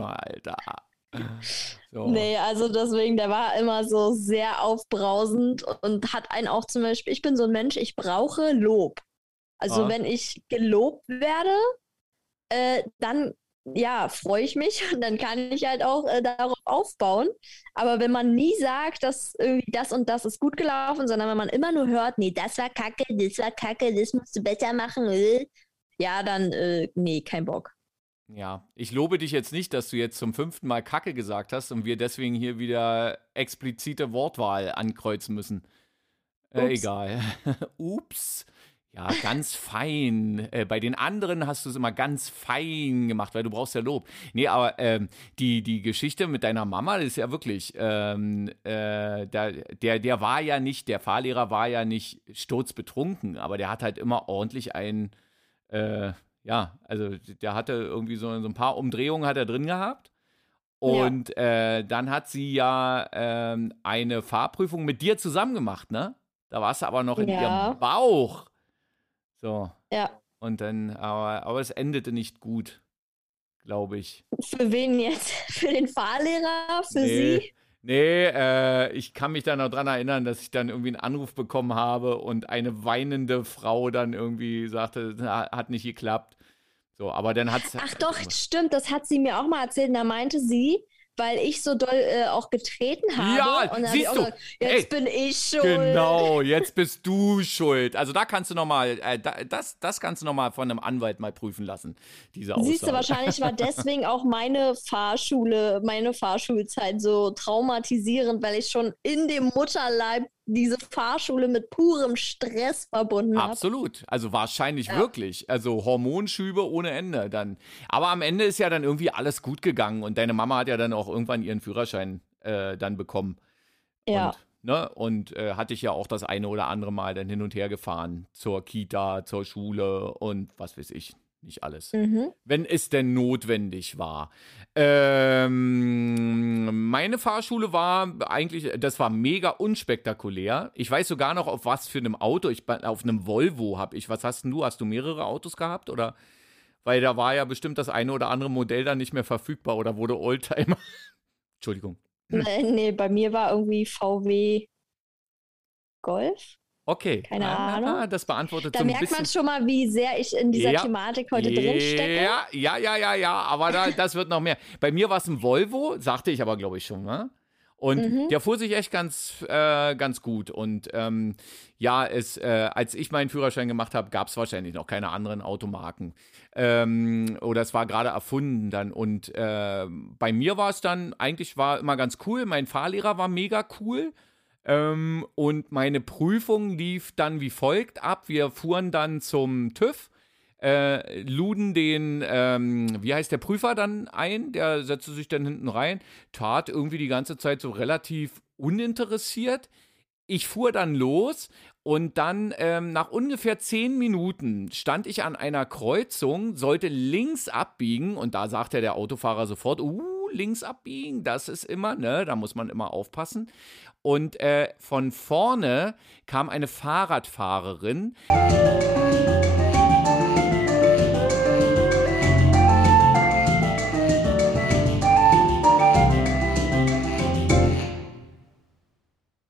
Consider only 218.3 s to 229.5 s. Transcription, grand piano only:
218.34 F3 F4 A4
218.65 F3 F4 G4
218.96 C#3 C#4 C#5
219.27 F3 F4 G4
219.58 F3 F4 G4
219.73 C#3 C#4 C#5
220.04 D3 D4 D5
220.20 F3 F4 A4
220.51 F3 F4 A4
220.66 D3 D4 D5
220.81 F3 F4 A4
221.13 F3 F4 G4
221.45 D3 D4 D5
221.76 E3 E4 F#4
222.07 E3 E4 F#4
222.22 C#3 C#4 C#5
222.52 F3 F4 F5
222.68 A3 A4 C5
222.99 A3 A4 C5
223.15 F3 F4 F5
223.30 A3 A4 C5
223.62 G3 G4 A4
223.93 D#3 D#4 D#5
224.24 F#3 F#4 A4
224.55 F#3 F#4 A4
224.70 D3 D4 D5
225.02 D3 D4 D5
225.32 F3 F4 G4
225.63 D3 D4 D5
225.78 D3 D4 D5
226.09 C3 C4 C5
226.41 E3 E4 G4
226.71 C3 C4 C5
227.03 E3 E4 G4
227.19 C3 C4 C5
227.49 F3 C4 D4 F4 A4 C5

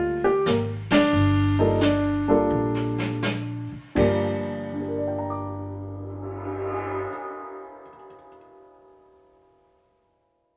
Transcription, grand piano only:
Already playing: G3 A#3 F4 A4
0.24 G4
0.47 A#3
0.92 D4
1.59 G3 A#3 D#4 F4 A4
1.81 D4
2.28 G3 A#3 D4 F4 A4
3.95 G2 F3 G3 A#3 G4
4.73 D4
4.80 G4
4.88 A#4
4.98 D5
5.08 G5
5.18 A#5
5.30 D6

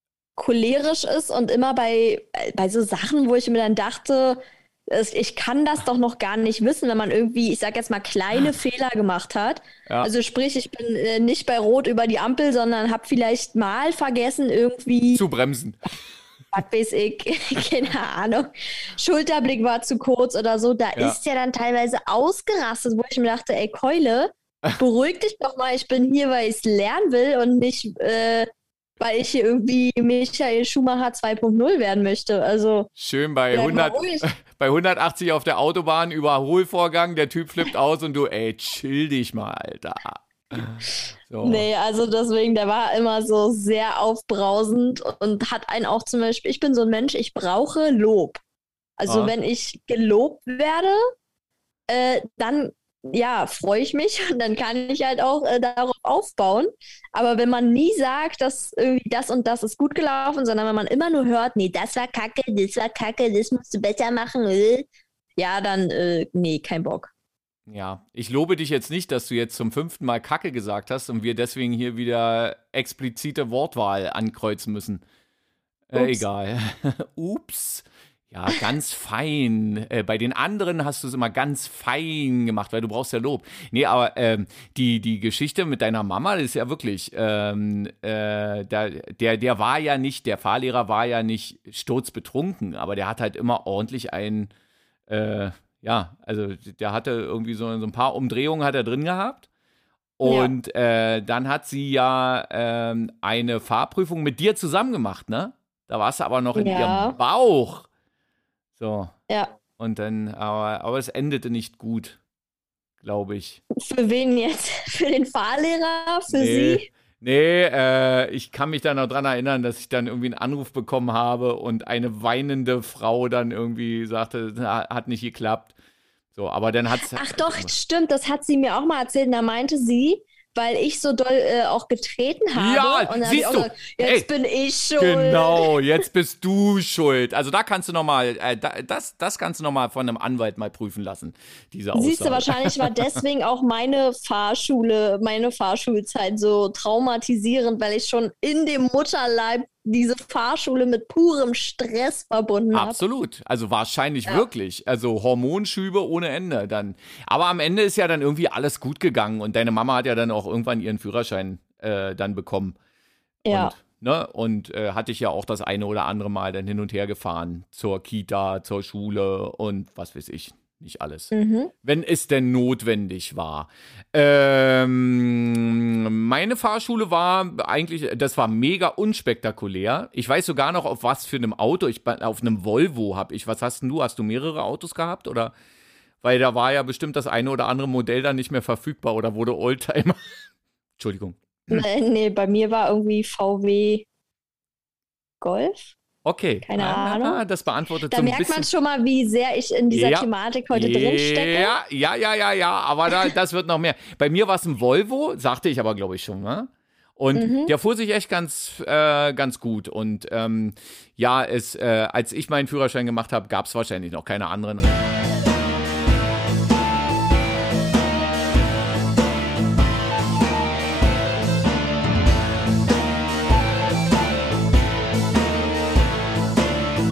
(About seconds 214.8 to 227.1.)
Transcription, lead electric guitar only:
214.87 E5
216.72 A5
217.34 G5
217.55 E5
217.74 D#5
219.80 C6
220.00 C6
220.11 A5
220.23 C6
220.32 A5
220.43 G5
220.53 A5
220.65 G5
220.72 E5
220.84 G5
220.93 E5
221.06 C5
221.15 E5
221.25 C5
221.37 A4
221.48 C5
221.67 D5
223.51 A5
223.61 G5
223.71 C5
223.82 A5
223.95 G5
224.06 C5
224.15 A5
224.22 G5
224.31 C5
224.43 A4

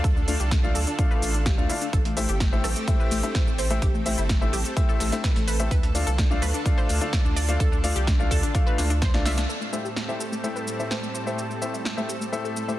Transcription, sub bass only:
0.04 D2
0.40 C2
0.75 D2
1.22 A1
1.58 D2
1.93 A1
2.29 G1
2.64 A1
3.11 A1
3.47 A1
3.82 A1
4.18 G1
4.53 A1
5.00 A1
5.36 A1
5.71 D2
6.07 C2
6.42 D2
6.89 D2
7.25 D2
7.60 D2
7.96 C2
8.31 D2
8.78 D2
9.14 C2

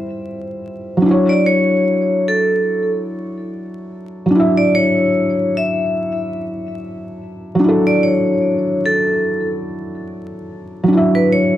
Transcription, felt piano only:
Already playing: G3 E4 F4 C5
0.97 F#3
1.02 D4
1.06 E4
1.11 C#5
4.26 F#3
4.31 D4
4.35 E4
4.40 E5
7.55 F#3
7.60 D4
7.64 E4
7.69 A4
10.83 F#3
10.88 D4
10.92 E4
10.97 E5

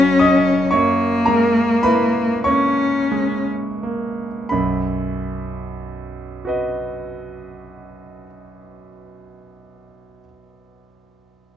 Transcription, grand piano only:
Already playing: F#1 F#2 F#3 C#4 E4 C#5 D#5 C#6 D#6
0.19 C#4 D#5 D#6
0.71 F#2 C#5 C#6
1.26 G#3 A#4 A#5
1.83 E4 B4 B5
2.44 A#3 C#5 C#6
3.12 G#3
3.83 A#3
4.49 B1 F#2 B5
6.45 F#4 B4 D#5

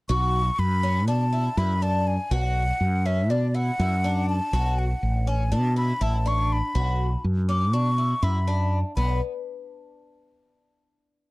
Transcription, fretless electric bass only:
0.09 B1
0.59 F#2
1.08 B2
1.57 F#2
2.31 B1
2.81 F#2
3.30 B2
3.80 F#2
4.53 B1
5.03 A1
5.52 B2
6.01 A1
6.75 B1
7.24 F#2
7.73 B2
8.23 F#2
8.97 B1

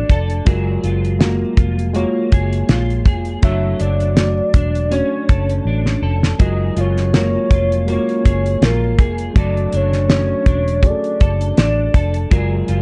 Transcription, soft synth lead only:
Already playing: D5
3.44 E5
3.81 D5
4.94 C#5
6.41 D#5
6.80 C#5
7.17 C#5
7.92 C#5
8.64 A#4
9.37 D5
9.76 C#5
10.11 C#5
10.86 D5
11.60 D5

